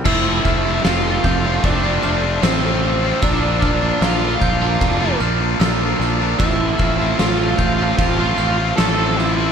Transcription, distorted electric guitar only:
\new Staff \with { instrumentName = "Distorted electric guitar" } { \time 4/4 \key f \major \tempo 4 = 76 <f a c' f'>8 <f a c' f'>16 <a c' f'>16 <f a c' f'>8 <f a c' f'>16 <a c' f'>8 <a c' f'>16 <f a c' f'>16 <a c' f'>16 <f a c' f'>16 <a c' f'>8 <a c' f'>16 | <bes, f bes d' f'>8 <f bes d' f'>16 <bes d' f'>16 <bes, f bes d' f'>8 <f bes d' f'>16 <bes d' f'>8 <bes d' f'>16 <f bes d' f'>16 <bes d' f'>16 <bes, f bes d' f'>16 <bes d' f'>8 <bes d' f'>16 | <a, f a c' f'>8 <f a c' f'>16 <a c' f'>16 <a, f a c' f'>8 <f a c' f'>16 <a c' f'>8 <a c' f'>16 <f a c' f'>16 <a c' f'>16 <a, f a c' f'>16 <a c' f'>8 <a c' f'>16 | }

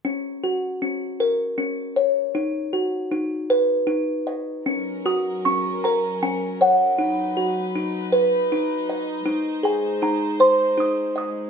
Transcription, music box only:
\new Staff \with { instrumentName = "Music box" } { \time 3/4 \key fis \major \tempo 4 = 78 << { r2. | r2. | r8 dis'''8 cis'''8 ais''8 gis''8 fis''8~ | fis''4. r4. |
r8 gis''8 ais''8 bis''8 dis'''8 dis'''8 | } \\ { cis'8 fis'8 cis'8 ais'8 cis'8 cis''8 | dis'8 fis'8 dis'8 b'8 dis'8 dis''8 | cis'8 fis'8 cis'8 ais'8 cis'8 cis''8 | dis'8 fis'8 dis'8 b'8 dis'8 dis''8 |
dis'8 gis'8 dis'8 bis'8 dis'8 dis''8 | } >> }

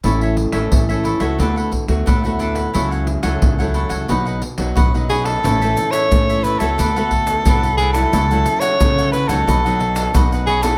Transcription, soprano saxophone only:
\new Staff \with { instrumentName = "Soprano saxophone" } { \time 4/4 \key a \major \tempo 4 = 89 r1 | r2. r8 gis'16 a'16~ | a'8. cis''8. b'16 a'4.~ a'16 gis'16 a'16~ | a'8. cis''8. b'16 a'4~ a'16 r8 gis'16 a'16 | }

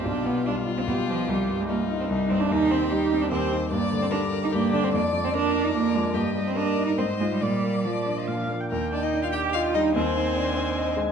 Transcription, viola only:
\new Staff \with { instrumentName = "Viola" } { \time 3/4 \key c \minor \tempo 4 = 147 f'2 g'4 | g'4 f'4 ees'4~ | ees'4 g'4 g'4 | \key ees \major d''4 d''4 d''4 |
d''4 d''4 d''4 | ees''2 ees''4 | d''4 d''8. ees''16 f''8. g''16 | g''2. |
aes''2. | }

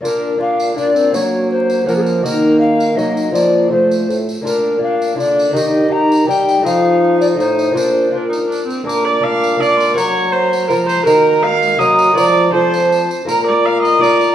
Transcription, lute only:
<<
  \new Staff \with { instrumentName = "Lute" } { \time 3/4 \key bes \major \tempo 4 = 163 <bes d' f'>4 <bes d' f'>4 <bes d' f'>4 | <bes des' ges'>2 <bes des' ges''>4 | <bes ees' ges'>2 <bes ees' ges'>4 | <bes c' f'>4 <a c' f'>2 |
<bes d' f'>4 <bes d' f'>4 <bes d' f'>4 | <bes ees' g'>4 <bes ees' g'>4 <bes ees' g'>4 | <a ees' f'>2 <a ees' f'>4 | <bes d' f'>4 <bes d' f'>2 |
<bes d' bes'>4 <bes d' bes'>4 <bes d' bes'>4 | <bes bes' ges''>2. | <bes ges' bes'>2 <bes ges' bes'>4 | <bes f' bes'>4 <c' f' a'>2 |
<bes f' bes'>2 <bes f' bes'>4 | }
  \new Staff \with { instrumentName = "Lute" } { \clef bass \time 3/4 \key bes \major bes,2. | ges2 f4 | ees2 ges4 | f4 f4 a,8 r8 |
bes,2 d4 | ees2 g4 | f2 a,4 | bes,2~ bes,8 r8 |
bes,2. | ges2 f4 | ees2 ges4 | f4 f4. r8 |
bes,2. | }
>>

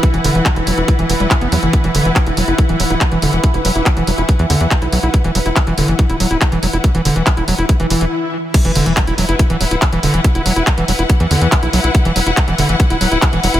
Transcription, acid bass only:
\new Staff \with { instrumentName = "Acid bass" } { \clef bass \time 4/4 \key c \lydian \tempo 4 = 141 r16 e16 d16 e16 r16 e'16 fis16 e'16 r16 e16 e16 g16 r16 b16 fis16 e16 | r16 e16 d16 e16 r16 e'16 fis16 e'16 r16 e16 fis16 e'16 r16 e16 d16 e16 | r16 e'16 fis16 e'16 r16 e16 fis16 e'16 r16 e16 d16 e16 r16 e'16 fis16 e'16 | r16 e16 fis16 e'16 r16 e16 d16 e16 r16 e'16 fis16 e'16 r16 e16 fis16 e'16 |
r16 e16 d16 e16 r16 e'16 fis16 e'16 r16 e16 e16 e16 r4 | r16 e16 d16 e16 r16 e'16 fis16 e'16 r16 e16 fis16 e'16 r16 e16 d16 e16 | r16 e'16 fis16 e'16 r16 e16 fis16 e'16 r16 e16 d16 e16 r16 e'16 fis16 e'16 | r16 e16 fis16 e'16 r16 e16 d16 e16 r16 e'16 fis16 e'16 r16 e16 fis16 e'16 | }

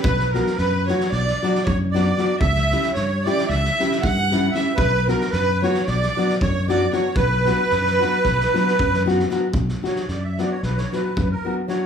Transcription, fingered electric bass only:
\new Staff \with { instrumentName = "Fingered electric bass" } { \clef bass \time 9/8 \key b \minor \tempo 4. = 76 b,,4 fis,4 b,,8 r8 fis,4. | cis,4 g,4 cis,8 r8 g,4. | b,,4 fis,4 b,,8 r8 fis,4. | b,,4 fis,4 b,,8 r8 fis,4. |
b,,8 r8 fis,4 b,,8 r8 fis,8 r4 | }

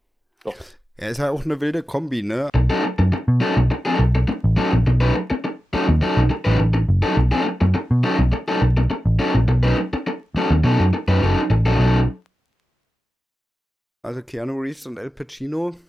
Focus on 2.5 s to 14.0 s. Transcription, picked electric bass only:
\new Staff \with { instrumentName = "Picked electric bass" } { \clef bass \time 4/4 \key b \mixolydian \tempo 4 = 104 b,,16 r8 fis,16 r16 b,16 r16 b,,16 r8 b,,8 r16 a,,16 r16 ais,,16 | b,,8 r4 r16 dis,16 r16 b,,16 r16 a,,16 a,,8 fis,,16 r16 | b,,16 r8 fis,16 r16 b,16 r16 b,,16 r8 b,,8 r16 a,,16 r16 ais,,16 | b,,8 r4 r16 dis,16 b,16 fis,16 r16 fis,16 fis,,16 r16 a,,16 ais,,16 |
b,,8 r2. r8 | }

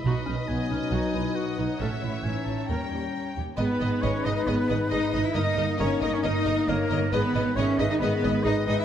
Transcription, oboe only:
\new Staff \with { instrumentName = "Oboe" } { \time 4/4 \key b \mixolydian \tempo 4 = 136 b''4 gis''2 fis''4~ | fis''4 gis''8 a''8 ais''4. r8 | \key gis \minor b'4 cis''8 dis''16 dis''16 b'4 dis''8 dis''16 e''16 | dis''4 cis''8 dis''16 cis''16 dis''4 ais'4 |
b'4 cis''8 dis''16 dis''16 b'4 dis''8 dis''16 e''16 | }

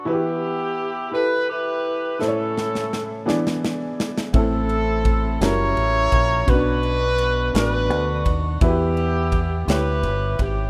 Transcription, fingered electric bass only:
\new Staff \with { instrumentName = "Fingered electric bass" } { \clef bass \time 6/8 \key e \dorian \tempo 4. = 56 r2. | r2. | a,,4. fis,,8 a,,8 ais,,8 | b,,4. a,,8 d,8 ees,8 |
e,4. d,8 g,,8 gis,,8 | }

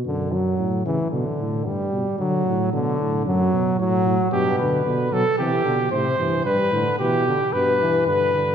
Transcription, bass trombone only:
\new Staff \with { instrumentName = "Bass trombone" } { \clef bass \time 4/4 \key g \major \tempo 4 = 112 fis,4 a,8 cis8 b,8 a,8 g,8 b,8 | d8 a,8 b,8 a,8 fis,8 b,8 a,8 a,8 | g,8 d8 b,8 b,8 c8 b,8 a,8 g,8 | g,8 a,8 b,8 r8 g,4 g,4 | }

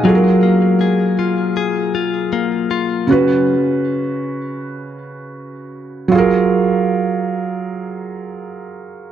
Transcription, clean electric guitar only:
\new Staff \with { instrumentName = "Clean electric guitar" } { \time 4/4 \key fis \major \tempo 4 = 79 fis8 ais8 gis'8 eis'8 gis'8 eis'8 ais8 eis'8 | r1 | r1 | }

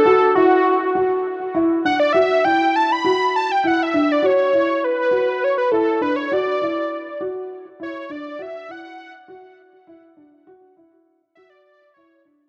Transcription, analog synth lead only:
\new Staff \with { instrumentName = "Analog synth lead" } { \time 7/8 \key d \major \tempo 4 = 101 a'8 fis'4 r4. fis''16 d''16 | e''8 g''8 a''16 b''8. a''16 g''16 fis''16 e''8 d''16 | cis''4 b'4 cis''16 b'16 a'8 b'16 cis''16 | d''4. r4 cis''8 d''8 |
e''8 fis''16 fis''8 r2 r16 | r4. e''16 d''16 d''8 cis''8 r8 | }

